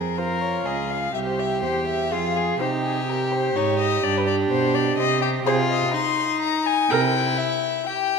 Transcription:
Already playing: cello F2, viola G#4, violin A#4
0.18 viola F4, violin A#4 C5
0.41 violin C#5
0.66 cello C#2, violin G#4 D#5
0.90 violin F5
1.14 cello C2, violin G4 E5, viola G4
1.27 violin C5
1.39 violin E5
1.63 cello E2, viola G4, violin C5
1.87 violin E5
2.12 cello F2, violin F4 F5, viola G#4
2.36 violin G#4
2.60 cello C3, viola D#4, violin G4 C5
2.84 violin G#4
3.08 viola G4, violin A#4
3.32 violin C5
3.56 cello G#2, violin D#4 C#5
3.79 violin D#5
4.03 cello G2, violin D4 D5
4.17 violin B4
4.27 violin D5
4.50 cello B2, violin C5
4.74 violin D5
4.98 cello C3, violin C4 D#5, viola G4
5.22 violin G4
5.45 cello C3, violin F4 C5, viola G#4
5.70 violin D#5
5.94 violin D#4 C6
6.42 violin A#5
6.66 violin G#5
6.90 cello C3, violin E4 G5, viola A#4
7.38 violin E5
7.86 violin G4 G5

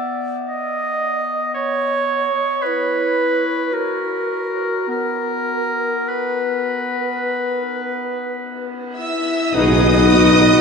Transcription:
Already playing: clarinet B3
0.48 oboe D#5, flute D#5
1.54 oboe C#5, flute C#5
2.62 clarinet E4, oboe B4
2.66 flute B4
3.72 clarinet F#4, oboe A#4, flute A#4
4.88 clarinet B3, flute A#4, oboe A#4
6.08 oboe B4, flute B4
8.95 french horn section E4, violin section E5 E6, trumpet E5
9.51 double bass section B1, viola section D#4 F#4, clarinet B4, violin section D#5 D#6, trumpet D#5, oboe F#5, flute B5, tam-tam
9.55 tuba B1, trombone section F#3 B3, french horn section D#4, cello section G#4
9.79 viola section B3 D#4
10.08 viola section D#4 F#4, cello section F#4
10.35 viola section B3 D#4

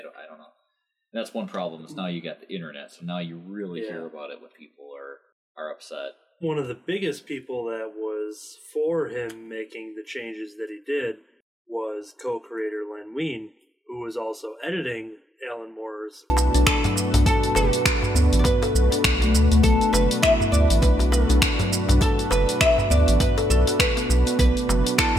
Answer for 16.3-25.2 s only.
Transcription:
Already playing: analog synth bass B1, analog synth pad B2 A3 D4 F#4 B4, oud A4
16.37 darbuka ka, darbuka tek, shaker
16.54 analog synth bass B1, kalimba D4, open hi-hat, shaker
16.66 oud A4, finger snap, kick, open hi-hat, shaker
16.84 kalimba F#3, open hi-hat, darbuka dum, shaker
16.96 darbuka ka, darbuka tek, shaker
17.14 analog synth bass B1, kalimba D4, open hi-hat, darbuka dum, shaker
17.26 kalimba F#4, oud A4, kick, open hi-hat, shaker
17.43 open hi-hat, shaker
17.55 analog synth bass F#1, oud F#4, kalimba B4, darbuka tek, shaker
17.73 open hi-hat, shaker
17.85 kalimba F#4, finger snap, kick, open hi-hat, shaker
18.03 darbuka dum, shaker
18.15 analog synth bass D2, kalimba B3, shaker
18.33 analog synth bass A1, open hi-hat, darbuka ka, shaker
18.39 oud D5
18.44 kalimba F#4, oud B4, kick, open hi-hat, darbuka tek, darbuka dum, shaker
18.62 kalimba A4, open hi-hat, darbuka ka, darbuka tek, shaker
18.75 analog synth bass B1, shaker
18.92 kalimba D4, open hi-hat, darbuka ka, shaker
19.04 analog synth bass B1, finger snap, kick, open hi-hat, shaker
19.21 kalimba A3, open hi-hat, darbuka ka, darbuka tek, shaker
19.34 analog synth bass D2, darbuka ka, darbuka tek, shaker
19.51 analog synth bass D2, kalimba A3, open hi-hat, shaker
19.63 analog synth bass B1, kalimba B3, oud A4, kick, open hi-hat, shaker
19.81 open hi-hat, shaker
19.93 analog synth bass F#1, kalimba F#3, oud B4, darbuka tek, shaker
20.11 open hi-hat, shaker
20.23 kalimba E4, oud E5, finger snap, kick, open hi-hat, shaker
20.40 darbuka dum, shaker
20.52 analog synth bass D2, kalimba B3, oud D5, shaker
20.70 analog synth bass A1, open hi-hat, shaker
20.82 analog synth bass B1, kalimba D4, oud B4, kick, open hi-hat, darbuka tek, shaker
20.99 kalimba F#4, open hi-hat, darbuka ka, shaker
21.12 oud A4, darbuka ka, darbuka tek, shaker
21.29 analog synth bass B1, kalimba D4, open hi-hat, shaker
21.42 finger snap, kick, open hi-hat, shaker
21.59 kalimba F#3, open hi-hat, darbuka dum, shaker
21.72 darbuka ka, darbuka tek, shaker
21.88 analog synth bass B1, kalimba D4, open hi-hat, darbuka dum, shaker
22.01 kalimba F#4, oud A4, kick, open hi-hat, shaker
22.19 open hi-hat, shaker
22.31 analog synth bass F#1, kalimba B4, oud B4, darbuka tek, shaker
22.49 open hi-hat, shaker
22.61 kalimba F#4, oud E5, finger snap, kick, open hi-hat, shaker
22.78 darbuka dum, shaker
22.90 analog synth bass D2, kalimba B3, oud D5, shaker
23.08 analog synth bass A1, open hi-hat, darbuka ka, shaker
23.20 kalimba F#4, oud B4, kick, open hi-hat, darbuka tek, darbuka dum, shaker
23.38 kalimba A4, open hi-hat, darbuka ka, darbuka tek, shaker
23.50 analog synth bass B1, oud A4, shaker
23.67 kalimba F#4, open hi-hat, darbuka ka, shaker
23.79 oud B4, finger snap, kick, open hi-hat, shaker
23.97 kalimba B3, open hi-hat, darbuka ka, darbuka tek, shaker
24.09 analog synth bass B1, darbuka ka, darbuka tek, shaker
24.26 kalimba B3, open hi-hat, shaker
24.39 analog synth bass B1, kalimba B3, oud B4, kick, open hi-hat, shaker
24.57 open hi-hat, shaker
24.69 analog synth bass F#1, kalimba F#3, darbuka tek, shaker
24.87 open hi-hat, shaker
24.98 kalimba E4, oud A4, finger snap, kick, open hi-hat, shaker

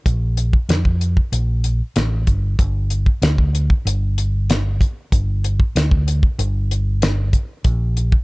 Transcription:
0.06 fingered electric bass A#1, kick, closed hi-hat
0.37 closed hi-hat
0.53 kick
0.69 fingered electric bass F2, snare, closed hi-hat
0.85 kick
1.01 closed hi-hat
1.17 kick
1.32 fingered electric bass A#1, closed hi-hat
1.64 closed hi-hat
1.96 fingered electric bass A1, snare, closed hi-hat
2.27 fingered electric bass G1, kick, closed hi-hat
2.59 fingered electric bass G1, kick, closed hi-hat
2.90 closed hi-hat
3.06 kick
3.22 fingered electric bass D2, snare, closed hi-hat
3.38 kick
3.55 closed hi-hat
3.70 kick
3.85 fingered electric bass G1, closed hi-hat
4.18 closed hi-hat
4.50 snare, closed hi-hat
4.81 kick, closed hi-hat
5.12 fingered electric bass G1, kick, closed hi-hat
5.44 closed hi-hat
5.60 kick
5.76 fingered electric bass D2, snare, closed hi-hat
5.91 kick
6.08 closed hi-hat
6.23 kick
6.38 fingered electric bass G1, closed hi-hat
6.71 closed hi-hat
7.02 snare, closed hi-hat
7.33 kick, closed hi-hat
7.64 fingered electric bass A#1, kick, closed hi-hat
7.97 closed hi-hat
8.12 kick

